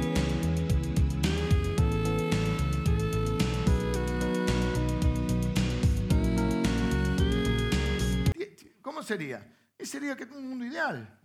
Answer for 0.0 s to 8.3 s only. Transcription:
Already playing: C#3 E3 G#3 B3 C#4 E4 G#4 B4
0.02 closed hi-hat
0.16 C#2, snare, clap, closed hi-hat
0.29 closed hi-hat
0.43 E2, closed hi-hat
0.57 closed hi-hat
0.70 C#2, kick, closed hi-hat
0.83 closed hi-hat
0.96 C#2, kick, clap, closed hi-hat
1.10 closed hi-hat
1.24 D#2 G#4, snare, clap, closed hi-hat
1.38 closed hi-hat
1.51 F#1, kick, closed hi-hat
1.64 closed hi-hat
1.78 A1 C#3 E3 A3 B3 C#4 A4, kick, closed hi-hat
1.92 closed hi-hat
2.04 E3 B3 C#4 A4, closed hi-hat
2.19 closed hi-hat
2.32 A1, snare, clap, closed hi-hat
2.46 closed hi-hat
2.59 C#2, closed hi-hat
2.73 closed hi-hat
2.86 A1 A4, kick, closed hi-hat
3.00 closed hi-hat
3.13 A1, closed hi-hat
3.26 closed hi-hat
3.40 B1, snare, clap, closed hi-hat
3.54 closed hi-hat
3.66 B1 D#3 F#3 B3 D#4 G#4 B4, kick, open hi-hat
3.80 closed hi-hat
3.94 F#4, closed hi-hat
4.08 closed hi-hat
4.20 F#3 B3 D#4 B4, closed hi-hat
4.35 closed hi-hat
4.48 B1, snare, clap, closed hi-hat
4.62 closed hi-hat
4.75 B1 D#4, closed hi-hat
4.89 closed hi-hat
5.02 B1 D#4, kick, closed hi-hat
5.16 closed hi-hat
5.29 B1, closed hi-hat
5.43 closed hi-hat
5.56 B1, snare, clap, closed hi-hat
5.70 closed hi-hat
5.83 G#1, kick, open hi-hat
5.97 closed hi-hat
6.10 A#1 C#3 F#3 A#3 C#4 E4 A#4, kick, closed hi-hat
6.24 closed hi-hat
6.37 F#3 A#3 C#4 A#4, closed hi-hat
6.51 closed hi-hat
6.64 A#1 F#4, snare, clap, closed hi-hat
6.78 closed hi-hat
6.91 C#2, closed hi-hat
7.05 closed hi-hat
7.18 A#1 G#4, kick, closed hi-hat
7.32 closed hi-hat
7.45 A#1, closed hi-hat
7.59 closed hi-hat
7.72 C#2, snare, clap, closed hi-hat
7.86 closed hi-hat
7.99 B1 G#4, open hi-hat
8.12 closed hi-hat
8.26 C#2 E3 G#3 B3 C#4 E4 G#4, kick, closed hi-hat, high tom

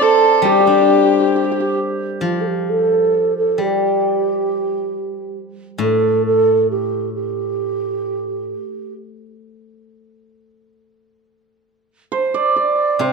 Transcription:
Already playing: C5 D5
0.01 A4
0.38 A4
0.42 G3 G4
0.46 G4
0.52 G4
0.60 G4
0.66 D4 G4
0.73 G4
0.82 G4
0.90 G4
0.98 G4
1.03 G4
1.14 G4
1.20 G4
1.28 G4
1.36 G4
1.44 G4
1.52 G4
1.60 G4
2.21 F3 F4
2.40 A4
2.47 G4
2.69 A4
3.37 A4
3.58 G3 G4
5.78 A2 A4
6.26 A4
6.70 G4
7.14 G4
12.12 C5
12.34 D5
12.56 D5
12.99 C3 C5

